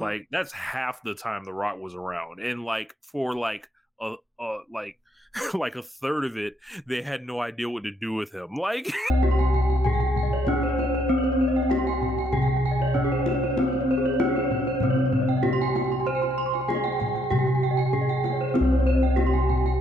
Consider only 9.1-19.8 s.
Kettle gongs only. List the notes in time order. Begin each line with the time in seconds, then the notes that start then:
Already playing: C2 C4
9.23 C#4
10.47 C#4
11.10 C4
11.72 C#4
12.34 C3
12.96 C#4
13.57 C4
14.20 C#4
14.82 C3
15.44 C#4
16.07 C5
16.69 C#4
17.31 C3
17.93 C#4
18.55 C4
18.60 C2
19.19 C#4